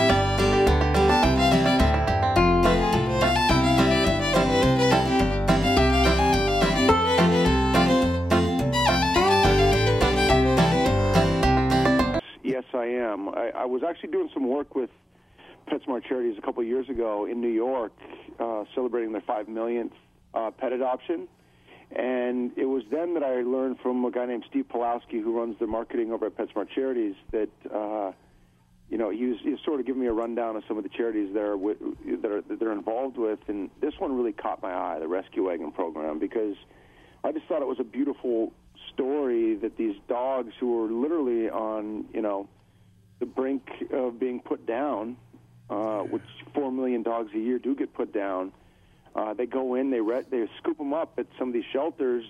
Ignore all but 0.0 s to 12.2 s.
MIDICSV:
0, 0, Header, 1, 6, 480
1, 0, Start_track
1, 0, Key_signature, 0, "major"
1, 0, Tempo, 283286
1, 164, Time_signature, 4, 2, 24, 8
1, 20663, End_track
2, 0, Start_track
2, 0, Title_t, "Fiddle"
2, 0, Program_c, 0, 110
2, 0, Note_on_c, 0, 76, 107
2, 161, Note_on_c, 0, 74, 84
2, 187, Note_off_c, 0, 76, 0
2, 1123, Note_off_c, 0, 74, 0
2, 1848, Note_on_c, 0, 81, 89
2, 2086, Note_on_c, 0, 79, 82
2, 2111, Note_off_c, 0, 81, 0
2, 2314, Note_off_c, 0, 79, 0
2, 2324, Note_on_c, 0, 77, 106
2, 2563, Note_on_c, 0, 76, 88
2, 2589, Note_off_c, 0, 77, 0
2, 2788, Note_off_c, 0, 76, 0
2, 2798, Note_on_c, 0, 74, 81
2, 3017, Note_off_c, 0, 74, 0
2, 3027, Note_on_c, 0, 76, 73
2, 3182, Note_off_c, 0, 76, 0
2, 4481, Note_on_c, 0, 71, 86
2, 4714, Note_off_c, 0, 71, 0
2, 4745, Note_on_c, 0, 68, 79
2, 4971, Note_on_c, 0, 69, 67
2, 4996, Note_off_c, 0, 68, 0
2, 5204, Note_off_c, 0, 69, 0
2, 5214, Note_on_c, 0, 72, 83
2, 5446, Note_on_c, 0, 77, 94
2, 5471, Note_off_c, 0, 72, 0
2, 5686, Note_on_c, 0, 81, 106
2, 5711, Note_off_c, 0, 77, 0
2, 5912, Note_on_c, 0, 79, 94
2, 5937, Note_off_c, 0, 81, 0
2, 6138, Note_off_c, 0, 79, 0
2, 6148, Note_on_c, 0, 77, 88
2, 6387, Note_on_c, 0, 76, 78
2, 6413, Note_off_c, 0, 77, 0
2, 6628, Note_on_c, 0, 74, 97
2, 6654, Note_off_c, 0, 76, 0
2, 6851, Note_on_c, 0, 76, 80
2, 6876, Note_off_c, 0, 74, 0
2, 7115, Note_off_c, 0, 76, 0
2, 7127, Note_on_c, 0, 74, 81
2, 7347, Note_on_c, 0, 72, 77
2, 7372, Note_off_c, 0, 74, 0
2, 7572, Note_off_c, 0, 72, 0
2, 7582, Note_on_c, 0, 71, 92
2, 7828, Note_on_c, 0, 72, 97
2, 7853, Note_off_c, 0, 71, 0
2, 8083, Note_off_c, 0, 72, 0
2, 8094, Note_on_c, 0, 71, 96
2, 8315, Note_on_c, 0, 69, 79
2, 8341, Note_off_c, 0, 71, 0
2, 8567, Note_off_c, 0, 69, 0
2, 8576, Note_on_c, 0, 67, 79
2, 9019, Note_off_c, 0, 67, 0
2, 9547, Note_on_c, 0, 77, 91
2, 9784, Note_on_c, 0, 76, 85
2, 9809, Note_off_c, 0, 77, 0
2, 10005, Note_off_c, 0, 76, 0
2, 10015, Note_on_c, 0, 77, 100
2, 10237, Note_on_c, 0, 79, 87
2, 10263, Note_off_c, 0, 77, 0
2, 10487, Note_on_c, 0, 80, 92
2, 10512, Note_off_c, 0, 79, 0
2, 10724, Note_on_c, 0, 79, 82
2, 10750, Note_off_c, 0, 80, 0
2, 10970, Note_on_c, 0, 77, 95
2, 10995, Note_off_c, 0, 79, 0
2, 11194, Note_on_c, 0, 76, 87
2, 11219, Note_off_c, 0, 77, 0
2, 11434, Note_off_c, 0, 76, 0
2, 11444, Note_on_c, 0, 74, 89
2, 11664, Note_on_c, 0, 72, 78
2, 11689, Note_off_c, 0, 74, 0
2, 11902, Note_off_c, 0, 72, 0
2, 11912, Note_on_c, 0, 71, 108
2, 12161, Note_on_c, 0, 67, 80
2, 12187, Note_off_c, 0, 71, 0
2, 12373, Note_off_c, 0, 67, 0
2, 12383, Note_on_c, 0, 71, 97
2, 12617, Note_on_c, 0, 69, 79
2, 12642, Note_off_c, 0, 71, 0
2, 13109, Note_on_c, 0, 74, 100
2, 13135, Note_off_c, 0, 69, 0
2, 13337, Note_off_c, 0, 74, 0
2, 13347, Note_on_c, 0, 72, 83
2, 13802, Note_off_c, 0, 72, 0
2, 14796, Note_on_c, 0, 83, 96
2, 15036, Note_on_c, 0, 79, 97
2, 15061, Note_off_c, 0, 83, 0
2, 15290, Note_on_c, 0, 81, 100
2, 15315, Note_off_c, 0, 79, 0
2, 15496, Note_on_c, 0, 83, 113
2, 15521, Note_off_c, 0, 81, 0
2, 15737, Note_off_c, 0, 83, 0
2, 15747, Note_on_c, 0, 81, 113
2, 15978, Note_on_c, 0, 79, 98
2, 16004, Note_off_c, 0, 81, 0
2, 16237, Note_on_c, 0, 77, 95
2, 16262, Note_off_c, 0, 79, 0
2, 16459, Note_on_c, 0, 79, 100
2, 16484, Note_off_c, 0, 77, 0
2, 16709, Note_on_c, 0, 71, 82
2, 16735, Note_off_c, 0, 79, 0
2, 16957, Note_on_c, 0, 74, 81
2, 16983, Note_off_c, 0, 71, 0
2, 17182, Note_off_c, 0, 74, 0
2, 17192, Note_on_c, 0, 79, 109
2, 17434, Note_on_c, 0, 76, 93
2, 17459, Note_off_c, 0, 79, 0
2, 17680, Note_off_c, 0, 76, 0
2, 17690, Note_on_c, 0, 72, 94
2, 17917, Note_on_c, 0, 69, 84
2, 17942, Note_off_c, 0, 72, 0
2, 18158, Note_on_c, 0, 71, 95
2, 18183, Note_off_c, 0, 69, 0
2, 18379, Note_on_c, 0, 72, 83
2, 18405, Note_off_c, 0, 71, 0
2, 19118, Note_off_c, 0, 72, 0
2, 20663, End_track
3, 0, Start_track
3, 0, Title_t, "Resonator guitar played with a steel bar"
3, 0, Program_c, 1, 25
3, 4001, Note_on_c, 1, 65, 88
3, 5936, Note_on_c, 1, 64, 86
3, 5979, Note_off_c, 1, 65, 0
3, 9769, Note_on_c, 1, 67, 100
3, 9881, Note_off_c, 1, 64, 0
3, 11384, Note_off_c, 1, 67, 0
3, 11668, Note_on_c, 1, 69, 113
3, 15514, Note_on_c, 1, 67, 99
3, 15628, Note_off_c, 1, 69, 0
3, 17423, Note_off_c, 1, 67, 0
3, 17443, Note_on_c, 1, 67, 88
3, 19062, Note_off_c, 1, 67, 0
3, 20663, End_track
4, 0, Start_track
4, 0, Title_t, "Five-string banjo"
4, 0, Program_c, 2, 105
4, 0, Note_on_c, 2, 67, 60
4, 164, Note_on_c, 2, 55, 82
4, 630, Note_off_c, 2, 55, 0
4, 650, Note_on_c, 2, 55, 63
4, 886, Note_off_c, 2, 67, 0
4, 893, Note_on_c, 2, 67, 54
4, 1131, Note_on_c, 2, 59, 61
4, 1327, Note_off_c, 2, 55, 0
4, 1352, Note_off_c, 2, 67, 0
4, 1372, Note_on_c, 2, 67, 68
4, 1600, Note_on_c, 2, 55, 72
4, 1807, Note_off_c, 2, 59, 0
4, 1853, Note_on_c, 2, 62, 62
4, 2038, Note_off_c, 2, 67, 0
4, 2077, Note_on_c, 2, 52, 69
4, 2082, Note_off_c, 2, 55, 0
4, 2085, Note_off_c, 2, 62, 0
4, 2331, Note_on_c, 2, 60, 53
4, 2568, Note_on_c, 2, 64, 59
4, 2760, Note_off_c, 2, 52, 0
4, 2808, Note_on_c, 2, 55, 69
4, 2998, Note_off_c, 2, 60, 0
4, 3043, Note_on_c, 2, 60, 66
4, 3245, Note_off_c, 2, 64, 0
4, 3289, Note_on_c, 2, 64, 60
4, 3476, Note_off_c, 2, 55, 0
4, 3514, Note_on_c, 2, 67, 56
4, 3723, Note_off_c, 2, 60, 0
4, 3771, Note_on_c, 2, 60, 61
4, 3956, Note_off_c, 2, 64, 0
4, 3999, Note_off_c, 2, 67, 0
4, 4004, Note_off_c, 2, 60, 0
4, 4495, Note_on_c, 2, 57, 65
4, 4503, Note_on_c, 2, 60, 62
4, 4508, Note_on_c, 2, 65, 70
4, 4600, Note_off_c, 2, 57, 0
4, 4602, Note_off_c, 2, 60, 0
4, 4606, Note_off_c, 2, 65, 0
4, 5454, Note_on_c, 2, 57, 67
4, 5462, Note_on_c, 2, 60, 62
4, 5468, Note_on_c, 2, 65, 67
4, 5559, Note_off_c, 2, 57, 0
4, 5560, Note_off_c, 2, 60, 0
4, 5565, Note_off_c, 2, 65, 0
4, 6410, Note_on_c, 2, 55, 72
4, 6422, Note_on_c, 2, 60, 63
4, 6424, Note_on_c, 2, 64, 68
4, 6517, Note_off_c, 2, 55, 0
4, 6519, Note_off_c, 2, 60, 0
4, 6523, Note_off_c, 2, 64, 0
4, 7380, Note_on_c, 2, 55, 67
4, 7385, Note_on_c, 2, 60, 65
4, 7396, Note_on_c, 2, 64, 58
4, 7480, Note_off_c, 2, 55, 0
4, 7484, Note_off_c, 2, 60, 0
4, 7486, Note_off_c, 2, 64, 0
4, 8339, Note_on_c, 2, 55, 68
4, 8345, Note_on_c, 2, 60, 60
4, 8349, Note_on_c, 2, 64, 69
4, 8440, Note_off_c, 2, 55, 0
4, 8440, Note_off_c, 2, 60, 0
4, 8444, Note_off_c, 2, 64, 0
4, 9292, Note_on_c, 2, 55, 68
4, 9301, Note_on_c, 2, 60, 67
4, 9305, Note_on_c, 2, 64, 62
4, 9396, Note_off_c, 2, 55, 0
4, 9397, Note_off_c, 2, 60, 0
4, 9402, Note_off_c, 2, 64, 0
4, 10256, Note_on_c, 2, 55, 65
4, 10266, Note_on_c, 2, 60, 69
4, 10277, Note_on_c, 2, 64, 73
4, 10359, Note_off_c, 2, 55, 0
4, 10361, Note_off_c, 2, 60, 0
4, 10362, Note_off_c, 2, 64, 0
4, 11214, Note_on_c, 2, 55, 63
4, 11221, Note_on_c, 2, 60, 57
4, 11224, Note_on_c, 2, 64, 63
4, 11316, Note_off_c, 2, 55, 0
4, 11318, Note_off_c, 2, 60, 0
4, 11320, Note_off_c, 2, 64, 0
4, 12168, Note_on_c, 2, 57, 66
4, 12176, Note_on_c, 2, 60, 72
4, 12183, Note_on_c, 2, 65, 72
4, 12272, Note_off_c, 2, 57, 0
4, 12277, Note_off_c, 2, 60, 0
4, 12279, Note_off_c, 2, 65, 0
4, 13124, Note_on_c, 2, 57, 60
4, 13129, Note_on_c, 2, 60, 65
4, 13142, Note_on_c, 2, 65, 68
4, 13231, Note_off_c, 2, 57, 0
4, 13234, Note_off_c, 2, 60, 0
4, 13237, Note_off_c, 2, 65, 0
4, 14083, Note_on_c, 2, 57, 66
4, 14089, Note_on_c, 2, 60, 69
4, 14102, Note_on_c, 2, 65, 62
4, 14190, Note_off_c, 2, 57, 0
4, 14195, Note_off_c, 2, 60, 0
4, 14196, Note_off_c, 2, 65, 0
4, 15048, Note_on_c, 2, 57, 63
4, 15059, Note_on_c, 2, 60, 63
4, 15061, Note_on_c, 2, 65, 68
4, 15153, Note_off_c, 2, 57, 0
4, 15156, Note_off_c, 2, 60, 0
4, 15159, Note_off_c, 2, 65, 0
4, 16003, Note_on_c, 2, 55, 70
4, 16013, Note_on_c, 2, 59, 66
4, 16014, Note_on_c, 2, 62, 75
4, 16110, Note_off_c, 2, 55, 0
4, 16112, Note_off_c, 2, 59, 0
4, 16115, Note_off_c, 2, 62, 0
4, 16967, Note_on_c, 2, 55, 58
4, 16976, Note_on_c, 2, 59, 74
4, 16977, Note_on_c, 2, 62, 62
4, 17072, Note_off_c, 2, 55, 0
4, 17075, Note_off_c, 2, 59, 0
4, 17077, Note_off_c, 2, 62, 0
4, 17926, Note_on_c, 2, 55, 66
4, 17935, Note_on_c, 2, 60, 73
4, 17937, Note_on_c, 2, 64, 67
4, 18032, Note_off_c, 2, 55, 0
4, 18033, Note_off_c, 2, 60, 0
4, 18037, Note_off_c, 2, 64, 0
4, 18890, Note_on_c, 2, 55, 63
4, 18897, Note_on_c, 2, 60, 64
4, 18909, Note_on_c, 2, 64, 67
4, 18994, Note_off_c, 2, 55, 0
4, 18998, Note_off_c, 2, 60, 0
4, 19002, Note_off_c, 2, 64, 0
4, 19365, Note_on_c, 2, 67, 99
4, 19606, Note_on_c, 2, 60, 57
4, 19826, Note_off_c, 2, 67, 0
4, 19846, Note_on_c, 2, 67, 55
4, 20085, Note_on_c, 2, 74, 101
4, 20272, Note_off_c, 2, 60, 0
4, 20319, Note_on_c, 2, 72, 105
4, 20326, Note_off_c, 2, 74, 0
4, 20522, Note_off_c, 2, 67, 0
4, 20572, Note_on_c, 2, 64, 59
4, 20663, Note_off_c, 2, 64, 0
4, 20663, Note_off_c, 2, 72, 0
4, 20663, End_track
5, 0, Start_track
5, 0, Title_t, "Steel-string acoustic guitar"
5, 0, Program_c, 3, 25
5, 158, Note_on_c, 3, 43, 78
5, 639, Note_on_c, 3, 50, 78
5, 651, Note_on_c, 3, 55, 75
5, 665, Note_on_c, 3, 59, 83
5, 668, Note_on_c, 3, 67, 102
5, 1076, Note_off_c, 3, 43, 0
5, 1099, Note_off_c, 3, 50, 0
5, 1105, Note_off_c, 3, 55, 0
5, 1112, Note_off_c, 3, 59, 0
5, 1114, Note_off_c, 3, 67, 0
5, 1135, Note_on_c, 3, 50, 105
5, 1579, Note_off_c, 3, 50, 0
5, 1599, Note_on_c, 3, 50, 76
5, 1610, Note_on_c, 3, 55, 91
5, 1626, Note_on_c, 3, 59, 82
5, 1635, Note_on_c, 3, 67, 99
5, 1829, Note_off_c, 3, 67, 0
5, 1841, Note_off_c, 3, 50, 0
5, 1846, Note_off_c, 3, 55, 0
5, 1850, Note_on_c, 3, 67, 65
5, 1855, Note_off_c, 3, 59, 0
5, 1882, Note_on_c, 3, 59, 44
5, 2074, Note_off_c, 3, 67, 0
5, 2086, Note_on_c, 3, 48, 84
5, 2090, Note_off_c, 3, 59, 0
5, 2561, Note_on_c, 3, 52, 78
5, 2577, Note_on_c, 3, 55, 87
5, 2586, Note_on_c, 3, 60, 89
5, 2599, Note_on_c, 3, 64, 87
5, 2781, Note_off_c, 3, 64, 0
5, 2802, Note_off_c, 3, 52, 0
5, 2802, Note_on_c, 3, 64, 60
5, 2810, Note_off_c, 3, 55, 0
5, 2814, Note_off_c, 3, 60, 0
5, 2838, Note_on_c, 3, 60, 50
5, 2999, Note_off_c, 3, 48, 0
5, 3030, Note_off_c, 3, 64, 0
5, 3042, Note_on_c, 3, 45, 94
5, 3048, Note_off_c, 3, 60, 0
5, 3501, Note_off_c, 3, 45, 0
5, 3519, Note_on_c, 3, 43, 77
5, 3979, Note_off_c, 3, 43, 0
5, 3994, Note_on_c, 3, 41, 84
5, 4455, Note_on_c, 3, 53, 84
5, 4469, Note_on_c, 3, 57, 82
5, 4480, Note_on_c, 3, 60, 84
5, 4495, Note_on_c, 3, 65, 98
5, 4913, Note_off_c, 3, 41, 0
5, 4926, Note_off_c, 3, 53, 0
5, 4933, Note_off_c, 3, 57, 0
5, 4939, Note_off_c, 3, 60, 0
5, 4946, Note_off_c, 3, 65, 0
5, 4956, Note_on_c, 3, 45, 94
5, 5417, Note_off_c, 3, 45, 0
5, 5438, Note_on_c, 3, 47, 87
5, 5898, Note_off_c, 3, 47, 0
5, 5915, Note_on_c, 3, 48, 89
5, 6391, Note_on_c, 3, 52, 73
5, 6406, Note_on_c, 3, 55, 89
5, 6419, Note_on_c, 3, 60, 84
5, 6430, Note_on_c, 3, 64, 95
5, 6832, Note_off_c, 3, 48, 0
5, 6854, Note_off_c, 3, 52, 0
5, 6861, Note_off_c, 3, 55, 0
5, 6868, Note_off_c, 3, 60, 0
5, 6873, Note_off_c, 3, 64, 0
5, 6888, Note_on_c, 3, 43, 87
5, 7353, Note_on_c, 3, 52, 90
5, 7369, Note_on_c, 3, 55, 92
5, 7379, Note_on_c, 3, 60, 97
5, 7389, Note_on_c, 3, 64, 102
5, 7798, Note_off_c, 3, 43, 0
5, 7814, Note_off_c, 3, 52, 0
5, 7822, Note_off_c, 3, 55, 0
5, 7827, Note_off_c, 3, 60, 0
5, 7832, Note_off_c, 3, 64, 0
5, 7840, Note_on_c, 3, 48, 96
5, 8307, Note_on_c, 3, 52, 86
5, 8324, Note_on_c, 3, 55, 76
5, 8335, Note_on_c, 3, 60, 91
5, 8346, Note_on_c, 3, 64, 90
5, 8542, Note_off_c, 3, 64, 0
5, 8552, Note_off_c, 3, 52, 0
5, 8561, Note_off_c, 3, 55, 0
5, 8562, Note_on_c, 3, 64, 65
5, 8567, Note_off_c, 3, 60, 0
5, 8599, Note_on_c, 3, 60, 59
5, 8754, Note_off_c, 3, 48, 0
5, 8788, Note_off_c, 3, 64, 0
5, 8798, Note_on_c, 3, 43, 96
5, 8806, Note_off_c, 3, 60, 0
5, 9279, Note_on_c, 3, 52, 81
5, 9291, Note_on_c, 3, 55, 91
5, 9302, Note_on_c, 3, 60, 87
5, 9313, Note_on_c, 3, 64, 100
5, 9507, Note_off_c, 3, 64, 0
5, 9518, Note_off_c, 3, 52, 0
5, 9524, Note_off_c, 3, 55, 0
5, 9527, Note_on_c, 3, 64, 62
5, 9530, Note_off_c, 3, 60, 0
5, 9562, Note_on_c, 3, 60, 50
5, 9712, Note_off_c, 3, 43, 0
5, 9750, Note_off_c, 3, 64, 0
5, 9767, Note_off_c, 3, 60, 0
5, 9775, Note_on_c, 3, 48, 88
5, 10247, Note_on_c, 3, 52, 71
5, 10255, Note_on_c, 3, 55, 85
5, 10272, Note_on_c, 3, 60, 94
5, 10285, Note_on_c, 3, 64, 91
5, 10681, Note_off_c, 3, 48, 0
5, 10700, Note_off_c, 3, 52, 0
5, 10704, Note_off_c, 3, 55, 0
5, 10712, Note_off_c, 3, 60, 0
5, 10719, Note_off_c, 3, 64, 0
5, 10735, Note_on_c, 3, 43, 97
5, 11202, Note_on_c, 3, 52, 76
5, 11215, Note_on_c, 3, 55, 78
5, 11227, Note_on_c, 3, 60, 91
5, 11243, Note_on_c, 3, 64, 91
5, 11426, Note_off_c, 3, 64, 0
5, 11439, Note_off_c, 3, 52, 0
5, 11445, Note_off_c, 3, 55, 0
5, 11446, Note_on_c, 3, 64, 59
5, 11451, Note_off_c, 3, 60, 0
5, 11484, Note_on_c, 3, 60, 54
5, 11640, Note_off_c, 3, 43, 0
5, 11669, Note_off_c, 3, 64, 0
5, 11688, Note_off_c, 3, 60, 0
5, 11689, Note_on_c, 3, 41, 90
5, 12157, Note_on_c, 3, 53, 83
5, 12169, Note_on_c, 3, 57, 93
5, 12191, Note_on_c, 3, 60, 83
5, 12201, Note_on_c, 3, 65, 92
5, 12597, Note_off_c, 3, 41, 0
5, 12614, Note_off_c, 3, 53, 0
5, 12620, Note_off_c, 3, 57, 0
5, 12631, Note_off_c, 3, 60, 0
5, 12636, Note_off_c, 3, 65, 0
5, 12640, Note_on_c, 3, 48, 91
5, 13107, Note_on_c, 3, 53, 77
5, 13127, Note_on_c, 3, 57, 99
5, 13132, Note_on_c, 3, 60, 95
5, 13147, Note_on_c, 3, 65, 110
5, 13335, Note_off_c, 3, 65, 0
5, 13351, Note_off_c, 3, 53, 0
5, 13355, Note_on_c, 3, 65, 66
5, 13361, Note_off_c, 3, 57, 0
5, 13364, Note_off_c, 3, 60, 0
5, 13389, Note_on_c, 3, 60, 48
5, 13552, Note_off_c, 3, 48, 0
5, 13583, Note_off_c, 3, 65, 0
5, 13589, Note_on_c, 3, 41, 79
5, 13600, Note_off_c, 3, 60, 0
5, 14066, Note_on_c, 3, 53, 70
5, 14076, Note_on_c, 3, 57, 77
5, 14085, Note_on_c, 3, 60, 81
5, 14100, Note_on_c, 3, 65, 95
5, 14295, Note_off_c, 3, 65, 0
5, 14311, Note_off_c, 3, 53, 0
5, 14315, Note_off_c, 3, 57, 0
5, 14316, Note_on_c, 3, 65, 61
5, 14320, Note_off_c, 3, 60, 0
5, 14354, Note_on_c, 3, 60, 47
5, 14507, Note_off_c, 3, 41, 0
5, 14543, Note_off_c, 3, 65, 0
5, 14554, Note_on_c, 3, 40, 101
5, 14562, Note_off_c, 3, 60, 0
5, 15012, Note_off_c, 3, 40, 0
5, 15046, Note_on_c, 3, 41, 82
5, 15498, Note_off_c, 3, 41, 0
5, 15528, Note_on_c, 3, 43, 82
5, 15983, Note_on_c, 3, 50, 83
5, 15999, Note_on_c, 3, 55, 81
5, 16009, Note_on_c, 3, 59, 91
5, 16016, Note_on_c, 3, 67, 87
5, 16437, Note_off_c, 3, 43, 0
5, 16447, Note_off_c, 3, 50, 0
5, 16455, Note_off_c, 3, 55, 0
5, 16460, Note_off_c, 3, 59, 0
5, 16464, Note_off_c, 3, 67, 0
5, 16484, Note_on_c, 3, 50, 97
5, 16933, Note_off_c, 3, 50, 0
5, 16954, Note_on_c, 3, 50, 95
5, 16958, Note_on_c, 3, 55, 88
5, 16973, Note_on_c, 3, 59, 95
5, 16984, Note_on_c, 3, 67, 88
5, 17413, Note_off_c, 3, 50, 0
5, 17415, Note_off_c, 3, 55, 0
5, 17423, Note_off_c, 3, 59, 0
5, 17428, Note_off_c, 3, 67, 0
5, 17450, Note_on_c, 3, 48, 96
5, 17908, Note_on_c, 3, 52, 98
5, 17924, Note_on_c, 3, 55, 100
5, 17931, Note_on_c, 3, 60, 83
5, 17946, Note_on_c, 3, 64, 87
5, 18136, Note_off_c, 3, 64, 0
5, 18152, Note_off_c, 3, 52, 0
5, 18157, Note_on_c, 3, 64, 66
5, 18160, Note_off_c, 3, 55, 0
5, 18163, Note_off_c, 3, 60, 0
5, 18193, Note_on_c, 3, 60, 54
5, 18358, Note_off_c, 3, 48, 0
5, 18384, Note_off_c, 3, 64, 0
5, 18400, Note_on_c, 3, 43, 102
5, 18402, Note_off_c, 3, 60, 0
5, 18870, Note_on_c, 3, 52, 89
5, 18884, Note_on_c, 3, 55, 86
5, 18893, Note_on_c, 3, 60, 100
5, 18904, Note_on_c, 3, 64, 98
5, 19314, Note_off_c, 3, 43, 0
5, 19331, Note_off_c, 3, 52, 0
5, 19339, Note_off_c, 3, 55, 0
5, 19343, Note_off_c, 3, 60, 0
5, 19349, Note_off_c, 3, 64, 0
5, 19363, Note_on_c, 3, 48, 86
5, 19823, Note_on_c, 3, 52, 86
5, 19842, Note_on_c, 3, 55, 76
5, 19854, Note_on_c, 3, 60, 86
5, 19859, Note_on_c, 3, 64, 87
5, 20059, Note_off_c, 3, 64, 0
5, 20070, Note_off_c, 3, 52, 0
5, 20079, Note_on_c, 3, 64, 66
5, 20080, Note_off_c, 3, 55, 0
5, 20086, Note_off_c, 3, 60, 0
5, 20112, Note_on_c, 3, 60, 52
5, 20276, Note_off_c, 3, 48, 0
5, 20306, Note_off_c, 3, 64, 0
5, 20317, Note_on_c, 3, 47, 89
5, 20322, Note_off_c, 3, 60, 0
5, 20663, Note_off_c, 3, 47, 0
5, 20663, End_track
6, 0, Start_track
6, 0, Title_t, "Upright bass"
6, 0, Program_c, 4, 32
6, 160, Note_on_c, 4, 31, 97
6, 889, Note_off_c, 4, 31, 0
6, 1124, Note_on_c, 4, 38, 93
6, 1851, Note_off_c, 4, 38, 0
6, 2087, Note_on_c, 4, 36, 91
6, 2813, Note_off_c, 4, 36, 0
6, 3043, Note_on_c, 4, 38, 93
6, 3452, Note_off_c, 4, 38, 0
6, 3522, Note_on_c, 4, 40, 72
6, 3932, Note_off_c, 4, 40, 0
6, 3998, Note_on_c, 4, 29, 88
6, 4727, Note_off_c, 4, 29, 0
6, 4953, Note_on_c, 4, 36, 92
6, 5683, Note_off_c, 4, 36, 0
6, 5916, Note_on_c, 4, 36, 99
6, 6645, Note_off_c, 4, 36, 0
6, 6880, Note_on_c, 4, 31, 91
6, 7607, Note_off_c, 4, 31, 0
6, 7833, Note_on_c, 4, 36, 92
6, 8562, Note_off_c, 4, 36, 0
6, 8804, Note_on_c, 4, 31, 100
6, 9528, Note_off_c, 4, 31, 0
6, 9768, Note_on_c, 4, 36, 86
6, 10491, Note_off_c, 4, 36, 0
6, 10726, Note_on_c, 4, 31, 86
6, 11449, Note_off_c, 4, 31, 0
6, 11676, Note_on_c, 4, 41, 95
6, 12403, Note_off_c, 4, 41, 0
6, 12630, Note_on_c, 4, 36, 84
6, 13360, Note_off_c, 4, 36, 0
6, 13596, Note_on_c, 4, 41, 84
6, 14323, Note_off_c, 4, 41, 0
6, 14554, Note_on_c, 4, 36, 84
6, 15282, Note_off_c, 4, 36, 0
6, 15516, Note_on_c, 4, 43, 96
6, 15880, Note_off_c, 4, 43, 0
6, 15999, Note_on_c, 4, 31, 93
6, 16406, Note_off_c, 4, 31, 0
6, 16479, Note_on_c, 4, 33, 93
6, 16886, Note_off_c, 4, 33, 0
6, 16954, Note_on_c, 4, 35, 84
6, 17364, Note_off_c, 4, 35, 0
6, 17438, Note_on_c, 4, 36, 96
6, 18165, Note_off_c, 4, 36, 0
6, 18397, Note_on_c, 4, 31, 88
6, 19125, Note_off_c, 4, 31, 0
6, 19361, Note_on_c, 4, 36, 98
6, 20087, Note_off_c, 4, 36, 0
6, 20316, Note_on_c, 4, 31, 88
6, 20663, Note_off_c, 4, 31, 0
6, 20663, End_track
0, 0, End_of_file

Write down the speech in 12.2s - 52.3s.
yes, I am. I, I was actually doing some work with PetSmart Charities a couple of years ago in New York, uh, celebrating their five millionth uh, pet adoption. And it was then that I learned from a guy named Steve Pulowski, who runs the marketing over at PetSmart Charities, that uh, you know he was, he was sort of giving me a rundown of some of the charities they're with, that that they're involved with, and this one really caught my eye, the Rescue Waggin' program, because I just thought it was a beautiful story that these dogs who were literally on you know the brink of being put down, uh, which four million dogs a year do get put down. Uh, they go in, they re- they scoop them up at some of these shelters